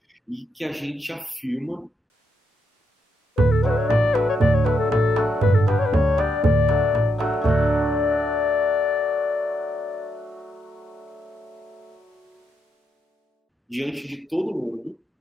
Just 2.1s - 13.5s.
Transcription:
3.38 D2 B4, darbuka dum
3.51 A4, darbuka tek
3.63 F#3 A3 D4 F#4 B4 C#5
3.70 B4
3.77 C#5
3.89 A1 D5, darbuka tek
4.04 darbuka tek
4.14 F#3 A3 D4 F#4 B4, darbuka tek
4.29 C#5
4.40 D2 D5, darbuka dum
4.54 C#5, darbuka tek
4.64 F#3 A3 D4 F#4 B4, darbuka tek
4.78 A4
4.91 A1 A4, darbuka tek
5.04 darbuka tek
5.16 F#3 A3 D4 F#4, darbuka tek
5.41 G1 B4, darbuka dum
5.54 A4, darbuka tek
5.67 G3 B3 D4 G4 B4, darbuka tek
5.79 C#5
5.86 B4
5.93 D2 C#5, darbuka tek
6.07 darbuka tek
6.17 G3 B3 D4 G4 D5, darbuka tek
6.43 D2 D5, darbuka dum
6.68 F#3 A3 D4 F#4, darbuka tek
6.83 darbuka tek
6.93 A1, darbuka tek
7.09 darbuka tek
7.18 F#3 A3 D4 F#4, darbuka tek
7.34 darbuka tek
7.41 D2 F#3 A3 D5, darbuka dum
7.46 D4 F#4

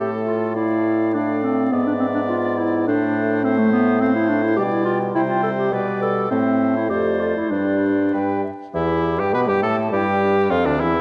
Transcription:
Already playing: A2 A3 G4 A4 E5
0.26 F4
0.55 A3 E4 D5 F5
1.14 A3 D4 D5 F5
1.44 C4
1.72 G#2 B3 D5 E5
1.87 D4
2.00 C4
2.15 D4
2.29 F4
2.58 E4
2.87 A2 A3 D4 C5 E5
3.44 A3 C4 C5 E5
3.58 A3
3.72 B3
4.00 A3 C4 C5 F5
4.15 E4
4.29 D4
4.43 E4
4.56 B2 G3 G4 D5 G5
4.72 E4
4.85 F4
5.15 C3 G3 E4 C5 G5
5.29 F4
5.43 A4
5.58 G4
5.72 B2 G3 B4 D5 G5
6.02 A4
6.30 A2 A3 C4 C5 E5
6.77 E4
6.89 F2 A3 G4 C5 D5
7.20 F4
7.37 E4
7.50 G2 G3 D4 C5 D5
8.12 G2 G3 B4 G5
8.43 E5
8.73 E2 E3 E4 G4 E5
9.19 G2 G3 G4 G5
9.34 B2 B3 B4 B5
9.48 G2 G3 G4 G5
9.62 A2 A3 A4 A5
9.91 G2 G3 E4 G4
9.96 G5
10.21 D4
10.51 F2 F3 C4 F4 F5
10.65 D2 D3 D4 D5
10.80 E2 E3 E4 E5

